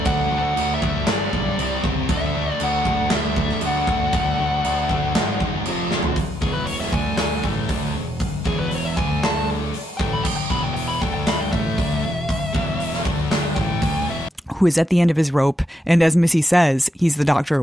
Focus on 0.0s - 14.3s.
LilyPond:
<<
  \new Staff \with { instrumentName = "Lead electric guitar" } { \time 4/4 \key d \lydian \tempo 4 = 118 \tuplet 3/2 { fis''4 fis''8~ fis''8 e''4 } d''4. r8 | e''4 fis''4 e''4 fis''4~ | fis''2. r4 | r8 gis'16 b'16 cis''16 e''16 gis''8 gis''8 r4. |
r8 gis'16 b'16 cis''16 e''16 gis''8 a''8 r4 g''16 b''16 | g''16 g''16 b''16 g''16 g''16 b''16 g''16 g''16 b''16 g''16 e''4.~ | e''4. r4 g''4 e''8 | }
  \new Staff \with { instrumentName = "Overdriven electric guitar" } { \time 4/4 \key d \lydian <d a d' fis'>4. <d a d' fis'>8 <g d' g' d''>4 <c g c' g'>4 | <d a d' fis'>4. <d a d' fis'>4. <d a d' fis'>4 | <d a d' fis'>4. <d a d' fis'>8 <gis dis' gis' dis''>4 <f c' f' c''>4 | r1 |
r1 | r1 | r1 | }
  \new Staff \with { instrumentName = "Distorted electric guitar" } { \clef bass \time 4/4 \key d \lydian <d a d'>8 <d a d'>8 <d a d'>8 <d a d'>8 <g, d g>8 <g, d g>8 <c g c'>8 <c g c'>8 | <d a d'>8 <d a d'>8 <d a d'>8 <d a d'>8 <d a d'>8 <d a d'>8 <d a d'>8 <d a d'>8 | <d a d'>8 <d a d'>8 <d a d'>8 <d a d'>8 <gis, dis gis>8 <gis, dis gis>8 <f, c f>8 <f, c f>8 | r8 <e, b, e>4 <d a d'>4 <a, e a>8 <d a d'>8 <e, b,>8 |
r8 <e, b, e>4 <d a d'>4. r8 <a, e a>8 | r8 <e, b, e>4 <d a d'>4 <a, e a>8 <d a d'>8 <e, b,>8 | r8 <e, b, e>4 <d a d'>8 <d a d'>8 <a, e a>8 <d a d'>8 <e, b, e>8 | }
  \new Staff \with { instrumentName = "Overdriven electric guitar" } { \clef bass \time 4/4 \key d \lydian <d a d'>8 <d a d'>8 <d a d'>8 <d a d'>8 <g, d g>8 <g, d g>8 <c g c'>8 <c g c'>8 | <d a d'>8 <d a d'>8 <d a d'>8 <d a d'>8 <d a d'>8 <d a d'>8 <d a d'>8 <d a d'>8 | <d a d'>8 <d a d'>8 <d a d'>8 <d a d'>8 <gis, dis gis>8 <gis, dis gis>8 <f, c f>8 <f, c f>8 | r8 <e, b, e>4 <d a d'>4 <a, e a>8 <d a d'>8 <e, b,>8 |
r8 <e, b, e>4 <d a d'>4. r8 <a, e a>8 | r8 <e, b, e>4 <d a d'>4 <a, e a>8 <d a d'>8 <e, b,>8 | r8 <e, b, e>4 <d a d'>8 <d a d'>8 <a, e a>8 <d a d'>8 <e, b, e>8 | }
  \new Staff \with { instrumentName = "Picked electric bass" } { \clef bass \time 4/4 \key d \lydian d,8 d,8 d,8 d,8 g,,8 b,,8 c,8 cis,8 | d,4 d,8 d,8 d,4 d,8 d,8 | d,8 d,8 d,8 d,8 gis,,8 e,,8 f,,8 f,,8 | r8 e,,4 d,4 a,,8 d,8 e,,8 |
r8 e,,4 d,4. r8 a,,8 | r8 e,,4 d,4 a,,8 d,8 e,,8 | r8 e,,4 d,8 d,8 a,,8 d,8 e,,8 | }
  \new DrumStaff \with { instrumentName = "Drums" } \drummode { \time 4/4 <cymc bd>4 cymc8 bd8 <cymc sn>8 bd8 cymc8 bd8 | <cymc bd>4 cymc8 bd8 <cymc sn>8 bd16 sn16 cymc8 bd8 | <cymc bd>4 cymc8 bd8 <cymc sn>8 bd8 cymc8 sn16 tomfh16 | <hho bd>8 bd8 hho16 sn16 bd8 <hho sn>8 bd8 <hho bd>4 |
<hho bd>8 bd8 hho8 bd8 <hho sn>4 hho8 bd8 | <cymc bd>8 bd8 hho8 bd8 <hho sn>8 bd8 <hho bd>4 | <hho bd>8 bd8 hho16 sn16 bd8 <hho sn>8 bd8 <hho bd>4 | }
>>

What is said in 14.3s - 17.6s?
Who is at the end of his rope, and as Missy says, he's the doctor